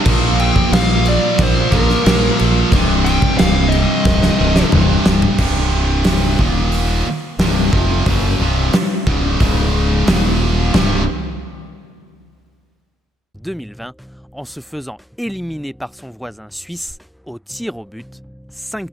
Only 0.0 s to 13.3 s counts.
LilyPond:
<<
  \new Staff \with { instrumentName = "Lead electric guitar" } { \time 4/4 \key bes \major \tempo 4 = 90 r8 g''8 f''8 d''8 c''8 bes'4 r8 | r8 g''8 f''8 ees''4. r4 | r1 | r1 |
r1 | }
  \new Staff \with { instrumentName = "Distorted electric guitar" } { \clef bass \time 4/4 \key bes \major <bes, f bes>2~ <bes, f bes>8 <bes, f bes>8 <bes, f bes>4 | <c, g, c>2~ <c, g, c>8 <c, g, c>8 <c, g, c>4 | <c, g, c>4. <ees, bes, ees>4 r8 <c, g, c>8 <f, c f>8 | <fis, des fis>8 <c, g, c>8 r8 <des, aes, des>8 <des, aes, des>4 <ees, bes, ees>4 |
<c, g, c>8 r2. r8 | }
  \new Staff \with { instrumentName = "Fingered electric bass" } { \clef bass \time 4/4 \key bes \major bes,,4 bes,,4 bes,,8 bes,,8 bes,,8 bes,,8 | c,,4 c,,4 c,,8 c,,8 c,,8 c,,8 | c,,4. ees,,4 r8 c,,8 f,,8 | fis,,8 c,,8 r8 des,,8 des,,4 ees,,4 |
c,,8 r2. r8 | }
  \new DrumStaff \with { instrumentName = "Drums" } \drummode { \time 4/4 <cymc bd>8 cymc16 bd16 <cymc sn>8 cymc8 <cymc bd>8 <cymc bd>16 sn16 <cymc sn>8 cymc8 | <cymc bd>8 cymc16 bd16 <cymc sn>8 cymc8 <bd sn>16 sn8 sn16 toml8 sn16 tomfh16 | <cymc bd>4 <hho sn>8 bd8 hho4 <hho sn>8 bd8 | <hho bd>4 <hho sn>8 bd8 <hho bd>4 <hho sn>4 |
<sn tomfh>4 r4 r4 r4 | }
>>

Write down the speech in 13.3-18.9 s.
2020 en se faisant éliminer par son voisin suisse au tir au but, 5